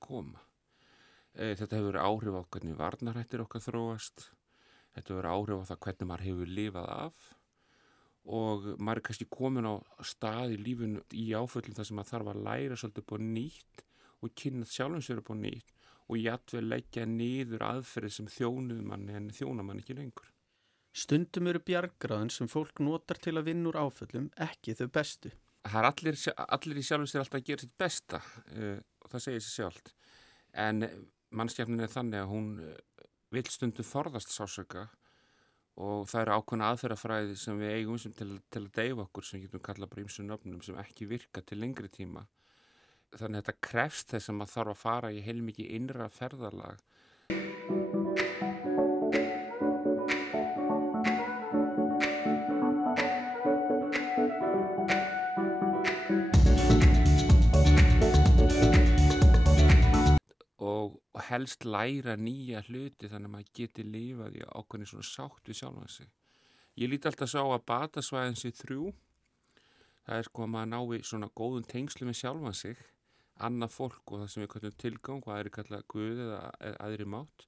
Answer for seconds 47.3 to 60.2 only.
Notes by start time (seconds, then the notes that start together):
Already playing: B4
47.33 muted clean electric guitar stroke
47.45 muted clean electric guitar stroke
47.69 G3 E4 F#4 G4 D5
47.93 G3 E4 F#4 D5, muted clean electric guitar stroke
48.05 E4 F#4 G4 D5
48.18 clap
48.40 G3 E4 F#4 F#5, muted clean electric guitar stroke
48.64 D4 F#4 C#5 F#5
48.77 A3 D4 F#4 C#5
49.01 A3 D4 F#4 E5
49.13 A3 D4 F#4 C#5, clap
49.25 muted clean electric guitar stroke
49.36 muted clean electric guitar stroke
49.50 B4
49.60 A3 D4 F#4 C#5
49.84 A3 D4 F#4 C#5, muted clean electric guitar stroke
49.97 D4 F#4 B4
50.10 clap
50.32 A3 D4 F#4 E5, muted clean electric guitar stroke
50.56 D4 F#4 C#5
50.70 A3 D4 F#4 C#5
50.94 A3 D4 F#4 E5
51.05 A3 D4 F#4 C#5, clap
51.17 B4, muted clean electric guitar stroke
51.28 muted clean electric guitar stroke
51.42 A4
51.52 A3 D4 F#4 A4 C#5
51.76 A3 D4 F#4 C#5, muted clean electric guitar stroke
51.89 D4 F#4 C#5
52.02 D5, clap
52.25 A3 D4 F#4 E5, muted clean electric guitar stroke
52.48 D4 A4 B4 C#5
52.62 B3 D4 A4 C#5
52.86 B3 D4 A4 E5
52.97 B3 D4 A4 C#5, clap
53.09 muted clean electric guitar stroke
53.21 muted clean electric guitar stroke
53.34 B4
53.45 B3 D4 A4 B4 C#5
53.69 B3 D4 A4 C#5, muted clean electric guitar stroke
53.81 D4 A4 B4 C#5
53.94 clap
54.17 B3 D4 A4 E5, muted clean electric guitar stroke
54.30 E5
54.41 E4 F#4 G4 D5 E5
54.54 G3 E4 F#4 D5
54.77 G3 E4 F#4 F#5
54.89 G3 E4 F#4 D5 F#5, clap
55.01 muted clean electric guitar stroke
55.13 muted clean electric guitar stroke
55.37 G3 E4 F#4 G4 D5
55.61 G3 E4 F#4 D5 F#5, muted clean electric guitar stroke
55.73 E4 F#4 G4 B4
55.86 E5, clap
56.09 G3 E4 F#4 C#5 F#5, muted clean electric guitar stroke
56.34 D2 F#5, kick, closed hi-hat, crash, impact, shaker
56.45 A3 D4 F#4 C#5, closed hi-hat, shaker
56.57 D4 F#4 A4 C#5, open hi-hat
56.69 A1 A3 D4 F#4 E5, closed hi-hat, shaker
56.81 A3 D4 F#4 C#5, kick, clap, closed hi-hat, shaker
56.93 D4 F#4 A4 E5, closed hi-hat, shaker
57.05 D2, open hi-hat
57.18 closed hi-hat, shaker
57.29 A1 A3 D4 F#4 C#5, kick, closed hi-hat, shaker
57.42 closed hi-hat, shaker
57.53 D2 A3 D4 F#4 C#5, open hi-hat
57.65 D2 D4 F#4 A4 C#5, closed hi-hat, shaker
57.78 kick, clap, closed hi-hat, shaker
57.89 A1 D4 F#4 A4 C#5, closed hi-hat, shaker
58.01 A3 D4 F#4 E5, muted fingered electric bass stroke, open hi-hat
58.14 D2, cross-stick, closed hi-hat, shaker
58.26 kick, closed hi-hat, shaker
58.37 A3 D4 F#4 C#5, closed hi-hat, shaker
58.48 D4 F#4 A4 D5, open hi-hat
58.61 A1 A3 D4 F#4 E5, closed hi-hat, shaker
58.73 A3 D4 F#4 C#5, kick, clap, closed hi-hat, shaker
58.85 D4 F#4 A4 C#5, closed hi-hat, shaker
58.97 D2, open hi-hat
59.10 cross-stick, closed hi-hat, shaker
59.21 A1 A3 D4 F#4 C#5, kick, closed hi-hat, shaker
59.34 muted fingered electric bass stroke, cross-stick, closed hi-hat, shaker
59.45 D2 A3 D4 F#4 C#5, open hi-hat
59.57 D2 D4 F#4 A4 E5, closed hi-hat, shaker
59.70 kick, clap, closed hi-hat, shaker
59.81 A1 D4 F#4 A4 B4, closed hi-hat, shaker
59.93 A3 D4 F#4 E5, muted fingered electric bass stroke, open hi-hat
60.06 D2, closed hi-hat, shaker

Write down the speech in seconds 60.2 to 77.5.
og helst læra nýja hluti þannig að maður geti lifað í ákveðin svona sátt við sjálf hansi. Ég líti alltaf sá að batasvæðin sé þrjú. Það er sko að maður ná í svona góðun tengslu með sjálf hansi, annað fólk og það sem við kallum tilgang og aðri kalla guð eða aðri mátt.